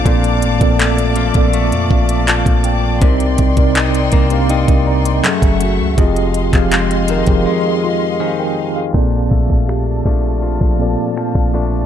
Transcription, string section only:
\new Staff \with { instrumentName = "String section" } { \time 4/4 \key bes \major \tempo 4 = 81 << { <f'' a'' d'''>1 | <ees' g'' c'''>2. <fes'' ges'' des'''>4 | <ees'' f'' c'''>1 | <d'' f''>1 | } \\ { d''1~ | d''2. a4 | aes1 | a''1 | } >> }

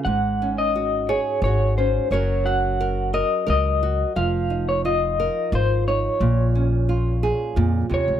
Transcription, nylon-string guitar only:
\new Staff \with { instrumentName = "Nylon-string guitar" } { \time 3/4 \key aes \mixolydian \tempo 4 = 88 << { aes'8 des'8 ges'8 aes'8 ges'8 des'8 | <des' ges' bes'>8 ges'8 bes'8 bes'8 bes'8 ges'8 | r8 ees'8 f'8 bes'8 f'8 ees'8 | r8 des'8 f'8 aes'4. | } \\ { aes,2. | ges2. | f2. | bes,2 bes,8 c8 | } >> }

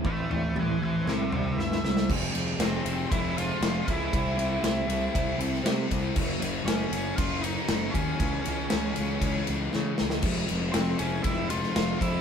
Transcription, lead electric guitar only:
\new Staff \with { instrumentName = "Lead electric guitar" } { \time 4/4 \key c \phrygian \tempo 4 = 118 <e'' a''>8 <e'' a''>8 <e'' aes''>8 <e'' aes''>8 <c'' e''>8 <c'' e''>8 e''4 | \key f \minor r4 <c' c''>4 <e' e''>8 <f' f''>4 <e' e''>8~ | <e' e''>2~ <e' e''>8 r4. | r4 <des' des''>4 <f' f''>8 <ees' ees''>4 <des' des''>8~ |
<des' des''>2~ <des' des''>8 r4. | r4 <c' c''>8 <des' des''>8 <e' e''>8 <f' f''>4 <e' e''>8 | }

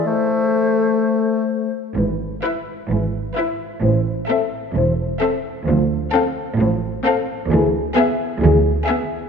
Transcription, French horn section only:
\new Staff \with { instrumentName = "French horn section" } { \time 4/4 \key a \minor \tempo 4 = 130 a2.~ a8 r8 | <e b'>8 r4. <e b'>8 r4. | <e c''>8 r4. <e c''>8 r4. | <f c''>8 r4. <f c''>8 r4. |
<e gis'>8 r4. <e gis'>8 r4. | }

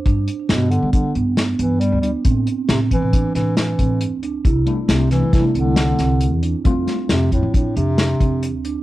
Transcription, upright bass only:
\new Staff \with { instrumentName = "Upright bass" } { \clef bass \time 5/4 \key c \major \tempo 4 = 136 g,8 r8 g,8. g8 r16 g,4 g,8. d,8 r16 | a,8 r8 a,8. a,8 r16 a,4 a,8. d,8 r16 | c,8 r8 c,8. c8 r16 c,4 c,8. e,8 r16 | f,8 r8 f,8. f8 r16 f,4 f,8. d,8 r16 | }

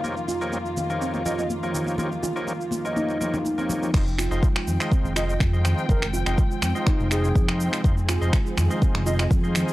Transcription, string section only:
\new Staff \with { instrumentName = "String section" } { \time 4/4 \key f \minor \tempo 4 = 123 << { <f, f'>1~ | <f, f'>1 | g''1~ | g''1 |
aes'1 | } \\ { <ees bes>1~ | <ees bes>1 | <f c'>1~ | <f c'>1~ |
<f c'>1 | } >> }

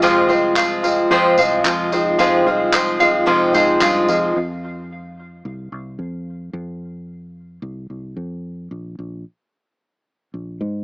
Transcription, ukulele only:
\new Staff \with { instrumentName = "Ukulele" } { \time 4/4 \key f \minor \tempo 4 = 110 f'8 c''8 f''8 f'8 c''8 f''8 f'8 c''8 | f''8 f'8 c''8 f''8 f'8 c''8 f''8 f'8 | r1 | r1 |
r1 | }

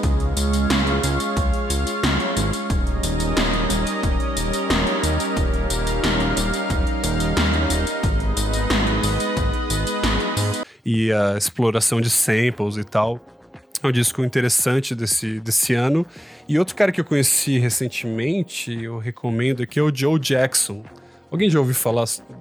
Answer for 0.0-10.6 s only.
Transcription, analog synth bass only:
\new Staff \with { instrumentName = "Analog synth bass" } { \clef bass \time 4/4 \key des \mixolydian \tempo 4 = 90 des,8 des,8 des,8 des,8 des,8 des,8 des,8 aes,,8 | ees,,8 ees,,8 ees,,8 ees,,8 ees,,8 ees,,8 ees,,8 ees,8 | ees,,8 ees,,8 ees,,8 ees,,8 ees,,8 ees,,8 ees,8 ees,,8 | aes,,8 aes,,8 aes,,8 aes,,8 aes,,8 aes,,8 aes,,8 aes,8 | }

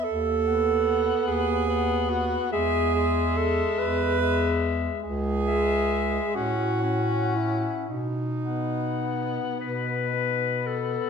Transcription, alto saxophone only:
\new Staff \with { instrumentName = "Alto saxophone" } { \time 6/8 \key b \mixolydian \tempo 4. = 47 a'4. gis'4 fis'8 | gis'4 a'8 b'4 r8 | gis'4. fis'4 e'8 | dis'2~ dis'8 r8 | }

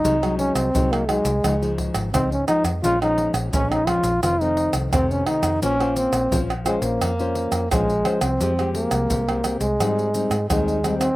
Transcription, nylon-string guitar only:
\new Staff \with { instrumentName = "Nylon-string guitar" } { \time 4/4 \key bes \minor \tempo 4 = 86 << { <ges aes ees'>16 <ges aes ees'>8. <ges aes ees'>8 <ges aes ees'>16 r16 <f aes ees'>16 <f aes ees'>8. <f aes ees'>16 r16 <f aes ees'>16 r16 | <f aes des'>16 <f aes des'>8. <f aes des'>8 <f aes des'>16 r16 <ees a c'>16 <ees a c'>8. <ees a c'>8 <ees a c'>8 | <des' f' c''>16 <des' f' c''>8. <des' f' c''>16 r16 <des' f' c''>8. <des' f' c''>8. <des' f' c''>16 r16 <des' f' c''>16 r16 | \key f \minor <aes c' g'>16 <aes c' g'>4 <aes c' g'>16 <aes c' g'>16 r16 <g c' ees'>8 <g c' ees'>16 r16 <g c' ees'>8 <g c' ees'>16 r16 | } \\ { c4 c4 des4 aes,4 | bes,4 f,4 f,4 c4 | bes4 f4 bes4 f4 | f4 c4 aes,4 ees4 | } >> }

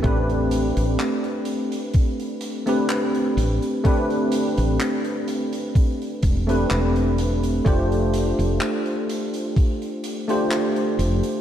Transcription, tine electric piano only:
\new Staff \with { instrumentName = "Tine electric piano" } { \time 4/4 \key a \minor \tempo 4 = 63 <a c' d' g' b'>2~ <a c' d' g' b'>8. <a c' d' g' b'>4~ <a c' d' g' b'>16 | <a c' d' g' b'>2~ <a c' d' g' b'>8. <a c' d' g' b'>4~ <a c' d' g' b'>16 | <a d' f' g' c''>2~ <a d' f' g' c''>8. <a d' f' g' c''>4~ <a d' f' g' c''>16 | }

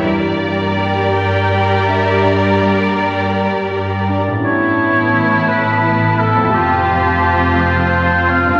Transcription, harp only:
\new Staff \with { instrumentName = "Harp" } { \time 6/8 \key g \lydian \tempo 4. = 55 <g, g'>8 bes8 g'8 bes'8 g'8 d'8 | g,8 bes8 g'8 bes'8 g'8 d'8 | <a, b cis' e'>2. | <f, a f' g'>2. | }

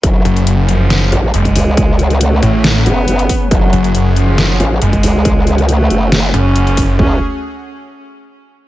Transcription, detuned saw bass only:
\new Staff \with { instrumentName = "Detuned saw bass" } { \clef bass \time 4/4 \key fis \minor \tempo 4 = 138 r8 fis,,8 fis,,4. r8 fis,,8 r8 | r4. a,,4 r4. | r8 fis,,8 fis,,4. r8 fis,,8 r8 | r2 r8 fis,,8 fis,,4 |
r1 | }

